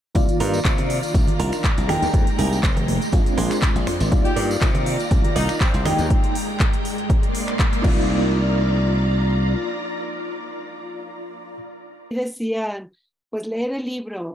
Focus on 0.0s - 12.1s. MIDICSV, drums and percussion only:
0, 0, Header, 1, 2, 480
1, 0, Start_track
1, 0, Key_signature, -3, "minor"
1, 0, Tempo, 495868
1, 150, Time_signature, 4, 2, 24, 8
1, 11721, End_track
2, 0, Start_track
2, 0, Title_t, "Drums"
2, 144, Note_on_c, 9, 54, 67
2, 148, Note_on_c, 9, 36, 114
2, 150, Note_on_c, 9, 42, 87
2, 241, Note_off_c, 9, 54, 0
2, 245, Note_off_c, 9, 36, 0
2, 247, Note_off_c, 9, 42, 0
2, 278, Note_on_c, 9, 42, 58
2, 278, Note_on_c, 9, 54, 45
2, 374, Note_off_c, 9, 42, 0
2, 375, Note_off_c, 9, 54, 0
2, 389, Note_on_c, 9, 46, 106
2, 486, Note_off_c, 9, 46, 0
2, 518, Note_on_c, 9, 54, 78
2, 615, Note_off_c, 9, 54, 0
2, 628, Note_on_c, 9, 36, 108
2, 628, Note_on_c, 9, 39, 122
2, 630, Note_on_c, 9, 26, 66
2, 630, Note_on_c, 9, 42, 84
2, 725, Note_off_c, 9, 36, 0
2, 725, Note_off_c, 9, 39, 0
2, 727, Note_off_c, 9, 26, 0
2, 727, Note_off_c, 9, 42, 0
2, 752, Note_on_c, 9, 54, 43
2, 758, Note_on_c, 9, 42, 59
2, 758, Note_on_c, 9, 64, 86
2, 849, Note_off_c, 9, 54, 0
2, 854, Note_off_c, 9, 42, 0
2, 855, Note_off_c, 9, 64, 0
2, 870, Note_on_c, 9, 46, 92
2, 967, Note_off_c, 9, 46, 0
2, 994, Note_on_c, 9, 54, 87
2, 1000, Note_on_c, 9, 42, 39
2, 1091, Note_off_c, 9, 54, 0
2, 1096, Note_off_c, 9, 42, 0
2, 1106, Note_on_c, 9, 54, 76
2, 1108, Note_on_c, 9, 36, 124
2, 1111, Note_on_c, 9, 42, 81
2, 1203, Note_off_c, 9, 54, 0
2, 1205, Note_off_c, 9, 36, 0
2, 1208, Note_off_c, 9, 42, 0
2, 1235, Note_on_c, 9, 64, 89
2, 1239, Note_on_c, 9, 54, 41
2, 1241, Note_on_c, 9, 42, 51
2, 1331, Note_off_c, 9, 64, 0
2, 1336, Note_off_c, 9, 54, 0
2, 1338, Note_off_c, 9, 42, 0
2, 1351, Note_on_c, 9, 46, 117
2, 1448, Note_off_c, 9, 46, 0
2, 1474, Note_on_c, 9, 54, 88
2, 1480, Note_on_c, 9, 26, 64
2, 1480, Note_on_c, 9, 42, 39
2, 1571, Note_off_c, 9, 54, 0
2, 1577, Note_off_c, 9, 26, 0
2, 1577, Note_off_c, 9, 42, 0
2, 1582, Note_on_c, 9, 54, 64
2, 1588, Note_on_c, 9, 36, 106
2, 1590, Note_on_c, 9, 39, 120
2, 1591, Note_on_c, 9, 42, 83
2, 1679, Note_off_c, 9, 54, 0
2, 1684, Note_off_c, 9, 36, 0
2, 1687, Note_off_c, 9, 39, 0
2, 1688, Note_off_c, 9, 42, 0
2, 1717, Note_on_c, 9, 54, 42
2, 1720, Note_on_c, 9, 42, 57
2, 1814, Note_off_c, 9, 54, 0
2, 1817, Note_off_c, 9, 42, 0
2, 1829, Note_on_c, 9, 64, 90
2, 1831, Note_on_c, 9, 26, 77
2, 1831, Note_on_c, 9, 46, 90
2, 1926, Note_off_c, 9, 64, 0
2, 1927, Note_off_c, 9, 26, 0
2, 1927, Note_off_c, 9, 46, 0
2, 1958, Note_on_c, 9, 42, 41
2, 1962, Note_on_c, 9, 54, 80
2, 2055, Note_off_c, 9, 42, 0
2, 2058, Note_off_c, 9, 54, 0
2, 2068, Note_on_c, 9, 36, 122
2, 2070, Note_on_c, 9, 42, 82
2, 2165, Note_off_c, 9, 36, 0
2, 2167, Note_off_c, 9, 42, 0
2, 2197, Note_on_c, 9, 42, 55
2, 2200, Note_on_c, 9, 54, 41
2, 2294, Note_off_c, 9, 42, 0
2, 2296, Note_off_c, 9, 54, 0
2, 2310, Note_on_c, 9, 46, 110
2, 2407, Note_off_c, 9, 46, 0
2, 2444, Note_on_c, 9, 54, 79
2, 2540, Note_off_c, 9, 54, 0
2, 2548, Note_on_c, 9, 36, 112
2, 2549, Note_on_c, 9, 39, 127
2, 2551, Note_on_c, 9, 26, 64
2, 2551, Note_on_c, 9, 42, 81
2, 2645, Note_off_c, 9, 36, 0
2, 2646, Note_off_c, 9, 39, 0
2, 2648, Note_off_c, 9, 26, 0
2, 2648, Note_off_c, 9, 42, 0
2, 2679, Note_on_c, 9, 42, 58
2, 2682, Note_on_c, 9, 64, 81
2, 2686, Note_on_c, 9, 54, 40
2, 2775, Note_off_c, 9, 42, 0
2, 2779, Note_off_c, 9, 64, 0
2, 2782, Note_off_c, 9, 54, 0
2, 2790, Note_on_c, 9, 46, 96
2, 2791, Note_on_c, 9, 63, 91
2, 2887, Note_off_c, 9, 46, 0
2, 2888, Note_off_c, 9, 63, 0
2, 2918, Note_on_c, 9, 42, 39
2, 2923, Note_on_c, 9, 54, 86
2, 3015, Note_off_c, 9, 42, 0
2, 3020, Note_off_c, 9, 54, 0
2, 3022, Note_on_c, 9, 54, 61
2, 3028, Note_on_c, 9, 36, 127
2, 3029, Note_on_c, 9, 42, 81
2, 3119, Note_off_c, 9, 54, 0
2, 3125, Note_off_c, 9, 36, 0
2, 3126, Note_off_c, 9, 42, 0
2, 3159, Note_on_c, 9, 42, 52
2, 3167, Note_on_c, 9, 54, 39
2, 3256, Note_off_c, 9, 42, 0
2, 3264, Note_off_c, 9, 54, 0
2, 3268, Note_on_c, 9, 46, 116
2, 3365, Note_off_c, 9, 46, 0
2, 3395, Note_on_c, 9, 39, 39
2, 3396, Note_on_c, 9, 54, 78
2, 3397, Note_on_c, 9, 26, 65
2, 3397, Note_on_c, 9, 42, 40
2, 3492, Note_off_c, 9, 39, 0
2, 3493, Note_off_c, 9, 54, 0
2, 3494, Note_off_c, 9, 26, 0
2, 3494, Note_off_c, 9, 42, 0
2, 3505, Note_on_c, 9, 39, 119
2, 3507, Note_on_c, 9, 42, 82
2, 3508, Note_on_c, 9, 36, 116
2, 3510, Note_on_c, 9, 54, 67
2, 3602, Note_off_c, 9, 39, 0
2, 3604, Note_off_c, 9, 42, 0
2, 3605, Note_off_c, 9, 36, 0
2, 3607, Note_off_c, 9, 54, 0
2, 3638, Note_on_c, 9, 42, 53
2, 3642, Note_on_c, 9, 54, 35
2, 3734, Note_off_c, 9, 42, 0
2, 3739, Note_off_c, 9, 54, 0
2, 3747, Note_on_c, 9, 26, 80
2, 3747, Note_on_c, 9, 46, 90
2, 3844, Note_off_c, 9, 26, 0
2, 3844, Note_off_c, 9, 46, 0
2, 3875, Note_on_c, 9, 54, 71
2, 3877, Note_on_c, 9, 42, 39
2, 3972, Note_off_c, 9, 54, 0
2, 3974, Note_off_c, 9, 42, 0
2, 3986, Note_on_c, 9, 42, 78
2, 3987, Note_on_c, 9, 36, 127
2, 4083, Note_off_c, 9, 42, 0
2, 4084, Note_off_c, 9, 36, 0
2, 4114, Note_on_c, 9, 54, 37
2, 4115, Note_on_c, 9, 42, 54
2, 4211, Note_off_c, 9, 54, 0
2, 4212, Note_off_c, 9, 42, 0
2, 4226, Note_on_c, 9, 46, 106
2, 4322, Note_off_c, 9, 46, 0
2, 4363, Note_on_c, 9, 54, 90
2, 4460, Note_off_c, 9, 54, 0
2, 4465, Note_on_c, 9, 39, 121
2, 4467, Note_on_c, 9, 26, 65
2, 4467, Note_on_c, 9, 36, 120
2, 4467, Note_on_c, 9, 42, 78
2, 4562, Note_off_c, 9, 39, 0
2, 4564, Note_off_c, 9, 26, 0
2, 4564, Note_off_c, 9, 36, 0
2, 4564, Note_off_c, 9, 42, 0
2, 4594, Note_on_c, 9, 64, 85
2, 4595, Note_on_c, 9, 42, 52
2, 4595, Note_on_c, 9, 54, 37
2, 4691, Note_off_c, 9, 64, 0
2, 4692, Note_off_c, 9, 42, 0
2, 4692, Note_off_c, 9, 54, 0
2, 4707, Note_on_c, 9, 46, 97
2, 4804, Note_off_c, 9, 46, 0
2, 4835, Note_on_c, 9, 42, 36
2, 4843, Note_on_c, 9, 54, 74
2, 4932, Note_off_c, 9, 42, 0
2, 4939, Note_off_c, 9, 54, 0
2, 4946, Note_on_c, 9, 42, 76
2, 4948, Note_on_c, 9, 36, 124
2, 4960, Note_on_c, 9, 54, 69
2, 5043, Note_off_c, 9, 42, 0
2, 5044, Note_off_c, 9, 36, 0
2, 5057, Note_off_c, 9, 54, 0
2, 5077, Note_on_c, 9, 42, 52
2, 5077, Note_on_c, 9, 54, 38
2, 5079, Note_on_c, 9, 64, 94
2, 5174, Note_off_c, 9, 42, 0
2, 5174, Note_off_c, 9, 54, 0
2, 5176, Note_off_c, 9, 64, 0
2, 5187, Note_on_c, 9, 46, 124
2, 5284, Note_off_c, 9, 46, 0
2, 5315, Note_on_c, 9, 26, 63
2, 5315, Note_on_c, 9, 42, 35
2, 5316, Note_on_c, 9, 54, 78
2, 5412, Note_off_c, 9, 26, 0
2, 5412, Note_off_c, 9, 42, 0
2, 5413, Note_off_c, 9, 54, 0
2, 5426, Note_on_c, 9, 39, 125
2, 5428, Note_on_c, 9, 36, 117
2, 5428, Note_on_c, 9, 42, 73
2, 5428, Note_on_c, 9, 54, 71
2, 5523, Note_off_c, 9, 39, 0
2, 5524, Note_off_c, 9, 36, 0
2, 5524, Note_off_c, 9, 42, 0
2, 5525, Note_off_c, 9, 54, 0
2, 5557, Note_on_c, 9, 42, 52
2, 5564, Note_on_c, 9, 54, 38
2, 5653, Note_off_c, 9, 42, 0
2, 5661, Note_off_c, 9, 54, 0
2, 5667, Note_on_c, 9, 64, 96
2, 5668, Note_on_c, 9, 26, 77
2, 5668, Note_on_c, 9, 46, 97
2, 5764, Note_off_c, 9, 64, 0
2, 5765, Note_off_c, 9, 26, 0
2, 5765, Note_off_c, 9, 46, 0
2, 5792, Note_on_c, 9, 54, 89
2, 5797, Note_on_c, 9, 42, 38
2, 5888, Note_off_c, 9, 54, 0
2, 5894, Note_off_c, 9, 42, 0
2, 5908, Note_on_c, 9, 42, 79
2, 5909, Note_on_c, 9, 36, 121
2, 6005, Note_off_c, 9, 36, 0
2, 6005, Note_off_c, 9, 42, 0
2, 6037, Note_on_c, 9, 42, 50
2, 6134, Note_off_c, 9, 42, 0
2, 6150, Note_on_c, 9, 46, 109
2, 6247, Note_off_c, 9, 46, 0
2, 6388, Note_on_c, 9, 39, 116
2, 6389, Note_on_c, 9, 26, 65
2, 6389, Note_on_c, 9, 36, 113
2, 6389, Note_on_c, 9, 42, 75
2, 6485, Note_off_c, 9, 39, 0
2, 6486, Note_off_c, 9, 26, 0
2, 6486, Note_off_c, 9, 36, 0
2, 6486, Note_off_c, 9, 42, 0
2, 6519, Note_on_c, 9, 42, 52
2, 6616, Note_off_c, 9, 42, 0
2, 6631, Note_on_c, 9, 46, 92
2, 6728, Note_off_c, 9, 46, 0
2, 6758, Note_on_c, 9, 42, 36
2, 6855, Note_off_c, 9, 42, 0
2, 6870, Note_on_c, 9, 36, 127
2, 6872, Note_on_c, 9, 42, 72
2, 6967, Note_off_c, 9, 36, 0
2, 6969, Note_off_c, 9, 42, 0
2, 7000, Note_on_c, 9, 42, 48
2, 7097, Note_off_c, 9, 42, 0
2, 7111, Note_on_c, 9, 46, 111
2, 7208, Note_off_c, 9, 46, 0
2, 7239, Note_on_c, 9, 39, 37
2, 7241, Note_on_c, 9, 26, 63
2, 7241, Note_on_c, 9, 42, 35
2, 7336, Note_off_c, 9, 39, 0
2, 7338, Note_off_c, 9, 26, 0
2, 7338, Note_off_c, 9, 42, 0
2, 7351, Note_on_c, 9, 36, 112
2, 7351, Note_on_c, 9, 39, 112
2, 7353, Note_on_c, 9, 42, 77
2, 7447, Note_off_c, 9, 36, 0
2, 7448, Note_off_c, 9, 39, 0
2, 7450, Note_off_c, 9, 42, 0
2, 7481, Note_on_c, 9, 42, 55
2, 7578, Note_off_c, 9, 42, 0
2, 7591, Note_on_c, 9, 36, 113
2, 7594, Note_on_c, 9, 49, 86
2, 7688, Note_off_c, 9, 36, 0
2, 7691, Note_off_c, 9, 49, 0
2, 11721, End_track
0, 0, End_of_file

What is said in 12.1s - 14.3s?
decían, pues leer el libro,